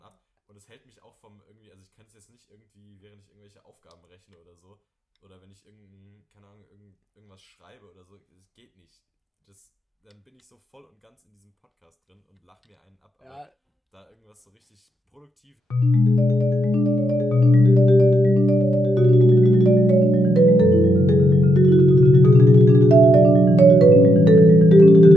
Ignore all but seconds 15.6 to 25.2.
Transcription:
marimba
15.70 B2
15.82 D4
15.94 G#3
16.06 G#4
16.18 D5
16.30 G#4
16.40 D5
16.52 G#4
16.64 G#3
16.74 D4
16.86 D5
16.98 C#5
17.09 D5
17.20 G#4
17.32 B2
17.42 D4
17.54 G3
17.65 G4
17.76 D5
17.88 G4
18.00 D5
18.13 G4
18.25 G3
18.37 D4
18.49 D5
18.61 C#5
18.73 D5
18.85 G4
18.97 B2 F#4
19.04 F#4
19.09 D4
19.13 F#4
19.21 G#3 F#4
19.29 F#3 F#4
19.37 F#4
19.43 G#3 F#4
19.53 F#3 F#4
19.61 F#4
19.66 G#3 D5
19.77 F#3
19.89 G#3 C#5
20.02 D4
20.14 F#3
20.25 E3
20.36 F#3 B4
20.48 G#3
20.60 F#2 A4
20.72 E4
20.84 F#3
20.96 C#3
21.09 F#3 G#4
21.20 C#3
21.32 F#3
21.43 C#3
21.56 F#3 F#4
21.65 E4 F#4
21.72 F#4
21.79 C#3 F#4
21.88 B2 F#4
21.98 F#4
22.03 C#3 F#4
22.14 F#3 F#4
22.25 B2 G#4
22.32 D4 G#4
22.40 G#4
22.47 F#3 G#4
22.54 F#4 G#4
22.61 G#4
22.67 D4 G#4
22.75 G#4
22.81 F#4 G#4
22.91 D4 E5
23.04 F#4
23.14 F#3 D5
23.25 D4
23.35 F#3
23.47 E3
23.58 D4 C#5
23.70 F#4
23.81 A2 B4
23.92 C#4
24.05 G3
24.16 E3
24.27 G3 A4
24.38 E3
24.50 G3
24.61 E3
24.71 G3 G4
24.80 C#4 G4
24.88 G4
24.95 E3 G4
25.03 D3 G4
25.11 G4

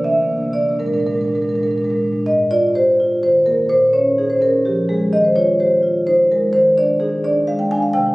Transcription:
marimba
0.04 C3 A#3 D4 E5
0.12 C3 A#3 D4
0.20 C3 A#3 D4
0.28 C3 A#3 D4
0.37 A#3 D4
0.42 C3 A#3 D4
0.51 C3 A#3 D4 D5
0.61 C3 A#3 D4
0.69 C3 A#3 D4
0.79 A#2 G#3 D4 A#4
0.86 A#2 G#3 D4 A#4
0.93 A#2 D4 A#4
0.98 G#3 D4 A#4
1.06 A#2 G#3 D4 A#4
1.14 A#2 G#3 D4 A#4
1.21 G#3 D4 A#4
1.25 A#2 A#4
1.29 D4
1.34 A#2 G#3 D4 A#4
1.42 A#2 G#3 D4 A#4
1.49 G#3 D4 A#4
1.54 A#2 A#4
1.58 G#3 D4
1.63 A#2 G#3 A#4
1.68 D4 A#4
1.73 A#2 G#3 D4
1.78 A#4
1.82 A#2 G#3 D4 A#4
1.89 A#2 D4 A#4
1.94 G#3 D4
2.02 A#2 G#3 D4
2.12 A#2 G#3 D4
2.20 D4
2.26 G#2 D#5
2.51 F4 D5
2.75 G4 C5
3.00 F4
3.23 D#3 C5
3.46 A#3 A#4
3.69 A#2 C5
3.93 C#4 C#5
4.18 D#4 G#4
4.30 C5
4.41 C#4 A#4
4.65 F3 G4
4.89 G#3 G#4
5.13 D#3 D#5
5.24 C5
5.36 F4 C#5
5.60 G4 C5
5.83 F4
6.07 D#4 C5
6.31 G#3 A#4
6.53 D#3 C5
6.77 D4 D5
7.00 D#4 G#4
7.24 D4 D5
7.47 G#3 F5
7.59 G5
7.71 D4 G#5
7.82 F5
7.93 C3 G5

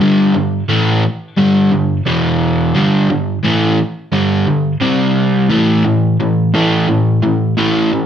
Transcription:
overdriven electric guitar
0.01 G2 D3 G3
0.34 G2 D3
0.69 A2 E3 A3
1.37 G2 D3 G3
1.72 G2 D3
2.06 E2 B2 E3
2.75 G2 D3 G3
3.09 G2 D3
3.43 A2 E3 A3
4.12 G2 D3 G3
4.46 G2 D3
4.81 C3 G3 C4
5.50 A2 E3 A3
5.84 A2 E3
6.20 A2 E3
6.54 A2 E3 A3
6.88 A2 E3
7.23 A2 E3
7.57 A2 E3 A3
7.92 A2 E3

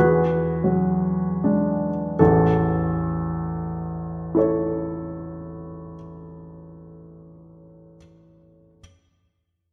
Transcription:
grand piano
Already playing: E2 F#4 G#4 B4
0.64 F#3
1.44 G#3 D4
2.19 A1 E2 A4
4.35 E4 A4 C#5

